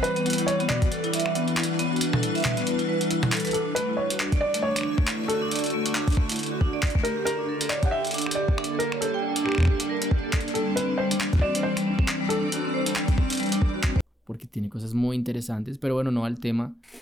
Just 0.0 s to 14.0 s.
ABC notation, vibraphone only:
X:1
M:4/4
L:1/16
Q:"Swing 16ths" 1/4=137
K:D
V:1 name="Vibraphone"
z B, E E z B, F z A E e z B, E E z | B, F z A E e z B, E E B E E z A B | D z A, E z F D d z A, D D z A, E z | F D d z A, D D z A, E z F D d z A, |
G G z D A z c G g z D G G z D A | z c G g z D G G z D _B z G A d z | G, =C C z G, D z F C =c z G, C C z G, | D z F =C =c z G, C C z G, D z F C c |]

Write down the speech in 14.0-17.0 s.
porque tiene cosas muy interesantes. Pero bueno, no al tema